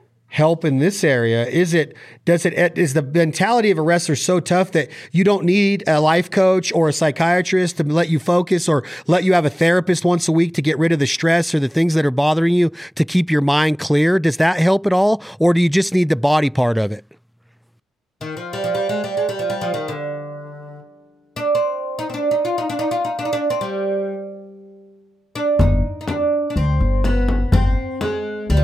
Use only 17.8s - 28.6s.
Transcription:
18.21 18.36 D#3 medium
18.37 18.52 F3 medium
18.53 18.62 G3 medium
18.64 18.73 F3 medium
18.75 18.89 G3 medium
18.89 19.03 G#3 medium
19.04 19.17 G3 medium
19.17 19.28 G#3 medium
19.29 19.39 G3 medium
19.39 19.50 F3 medium
19.50 19.62 G3 medium
19.61 19.73 F3 medium
19.74 19.89 D#3 medium
19.88 20.79 D3 medium
21.36 21.54 D4 medium
21.55 21.98 C4 medium
21.99 22.09 D#4 medium
22.10 22.13 C4 soft
22.14 22.30 D4 medium
22.31 22.44 D#4 medium
22.45 22.57 F4 medium
22.58 22.69 D#4 medium
22.70 22.79 D4 medium
22.79 22.91 D#4 medium
22.91 23.03 F4 medium
23.05 23.18 D#4 medium
23.19 23.25 D4 medium
23.25 23.32 D#4 medium
23.33 23.50 D4 medium
23.50 23.60 C4 medium
23.61 24.13 G3 medium
25.35 25.60 D4 medium
25.59 25.80 G1 medium
25.59 26.00 D#4 medium
25.59 frame drum medium
26.01 26.08 D#4 soft
26.08 26.47 D4 medium
26.08 frame drum medium
26.50 26.57 D4 medium
26.56 26.77 D2 medium
26.56 27.04 C4 medium
26.80 27.43 G1 medium
27.04 27.53 B3 medium
27.04 frame drum medium
27.29 frame drum medium
27.52 27.74 G1 medium
27.52 28.01 C4 medium
27.52 frame drum medium
28.01 28.50 G#3 medium
28.01 frame drum medium
28.50 28.64 D2 medium
28.50 28.57 G3 medium
28.57 28.64 F3 medium

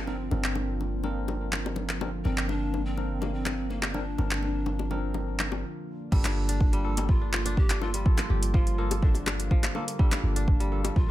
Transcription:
0.00 0.29 G1 medium
0.00 6.08 D3 medium
0.00 6.08 F3 medium
0.00 6.08 A#3 medium
0.00 2.21 C4 medium
0.00 6.08 F4 medium
0.07 0.16 C4 medium
0.07 1.04 C4 medium
0.07 0.16 D4 medium
0.07 0.16 A#4 loud
0.07 low bongo medium
0.31 2.23 G1 medium
0.31 1.01 C4 medium
0.31 1.01 D4 medium
0.31 1.01 A#4 medium
0.31 low bongo medium
0.44 clap medium
0.55 low bongo medium
0.81 low bongo medium
1.04 1.98 C4 medium
1.04 1.98 D4 medium
1.04 1.98 A#4 loud
1.04 low bongo medium
1.28 high bongo medium
1.28 low bongo medium
1.52 clap medium
1.52 low bongo medium
1.66 high bongo loud
1.76 low bongo medium
1.89 clap medium
2.01 2.10 C4 medium
2.01 2.10 D4 medium
2.01 2.10 A#4 loud
2.01 high bongo loud
2.01 low bongo medium
2.25 4.16 G1 medium
2.25 2.50 C4 loud
2.25 2.95 C4 medium
2.25 6.08 D4 medium
2.25 2.95 D4 medium
2.25 2.95 A#4 loud
2.25 low bongo medium
2.38 clap medium
2.49 2.87 D4 loud
2.49 low bongo medium
2.74 low bongo medium
2.86 3.22 C4 loud
2.97 3.92 C4 medium
2.97 3.92 D4 medium
2.97 3.92 A#4 loud
2.97 low bongo medium
3.21 3.35 A#3 medium
3.21 high bongo medium
3.21 low bongo medium
3.34 3.71 C4 loud
3.46 clap medium
3.46 high bongo medium
3.46 low bongo medium
3.70 3.82 A#3 medium
3.70 low bongo medium
3.82 3.95 A#3 medium
3.82 clap medium
3.82 high bongo medium
3.93 4.03 C4 medium
3.93 5.39 D4 loud
3.93 4.03 D4 medium
3.93 4.03 A#4 loud
3.93 low bongo medium
4.18 5.64 G1 medium
4.18 4.88 C4 medium
4.18 4.88 D4 medium
4.18 4.88 A#4 loud
4.18 low bongo medium
4.31 clap medium
4.43 low bongo medium
4.66 low bongo medium
4.79 high bongo medium
4.91 5.64 C4 medium
4.91 5.64 D4 medium
4.91 5.64 A#4 loud
4.91 low bongo medium
5.14 high bongo medium
5.14 low bongo medium
5.39 clap medium
5.39 low bongo medium
5.52 high bongo loud
6.12 8.24 G1 loud
6.12 11.11 D3 medium
6.12 11.11 F3 medium
6.12 11.11 G3 medium
6.12 6.72 G3 medium
6.12 11.11 A#3 medium
6.12 6.82 A#3 medium
6.12 7.05 D4 medium
6.12 11.11 F4 loud
6.12 6.82 F4 medium
6.12 6.82 A4 loud
6.12 kick loud
6.12 crash loud
6.24 clap loud
6.24 closed hi-hat medium
6.24 low bongo loud
6.49 7.21 D4 medium
6.49 closed hi-hat medium
6.60 kick loud
6.73 6.96 G3 loud
6.73 closed hi-hat soft
6.85 7.79 A#3 medium
6.85 7.79 F4 medium
6.85 7.79 A4 loud
6.97 7.93 G3 medium
6.97 closed hi-hat medium
6.97 high bongo loud
7.09 7.31 F4 loud
7.09 kick loud
7.21 7.45 D4 medium
7.33 7.60 F4 loud
7.33 clap medium
7.33 low bongo medium
7.46 7.69 D4 loud
7.46 closed hi-hat medium
7.57 7.84 G4 loud
7.57 kick loud
7.70 9.26 D4 medium
7.70 clap loud
7.70 closed hi-hat soft
7.81 7.90 A#3 loud
7.81 7.90 F4 medium
7.81 8.54 F4 loud
7.81 7.90 A4 loud
7.81 low bongo medium
7.94 9.07 G3 medium
7.94 closed hi-hat medium
8.06 8.75 A#3 loud
8.06 8.75 F4 medium
8.06 8.75 A4 loud
8.06 kick loud
8.17 clap medium
8.17 closed hi-hat soft
8.17 low bongo medium
8.30 9.69 G1 medium
8.30 9.71 G4 medium
8.43 closed hi-hat medium
8.54 9.07 F3 loud
8.54 9.04 F4 loud
8.54 kick loud
8.67 closed hi-hat soft
8.78 9.75 A#3 medium
8.78 9.72 A#3 loud
8.78 9.72 F4 medium
8.78 9.72 A4 loud
8.91 closed hi-hat medium
8.91 high bongo loud
9.02 11.11 D3 medium
9.02 9.75 D4 medium
9.02 kick loud
9.14 closed hi-hat soft
9.14 high bongo medium
9.26 10.36 D4 medium
9.26 clap loud
9.26 high bongo loud
9.26 low bongo medium
9.40 closed hi-hat medium
9.51 11.11 F3 loud
9.51 kick loud
9.63 clap loud
9.63 closed hi-hat soft
9.63 high bongo medium
9.75 11.11 A#3 medium
9.75 9.84 A#3 loud
9.75 9.84 F4 medium
9.75 9.84 A4 loud
9.75 low bongo medium
9.88 closed hi-hat medium
9.99 10.59 G3 medium
9.99 10.69 A#3 loud
9.99 10.98 D4 medium
9.99 10.69 F4 medium
9.99 10.69 A4 loud
9.99 kick loud
10.12 clap loud
10.12 closed hi-hat soft
10.12 low bongo loud
10.23 10.90 G1 medium
10.36 11.08 D4 medium
10.36 closed hi-hat medium
10.48 kick loud
10.60 10.83 G3 loud
10.60 closed hi-hat soft
10.72 11.11 A#3 loud
10.72 11.11 F4 medium
10.72 11.11 A4 loud
10.84 11.11 G3 medium
10.84 closed hi-hat medium
10.84 high bongo loud
10.96 11.11 A#1 medium
10.96 11.11 F4 loud
10.96 kick loud

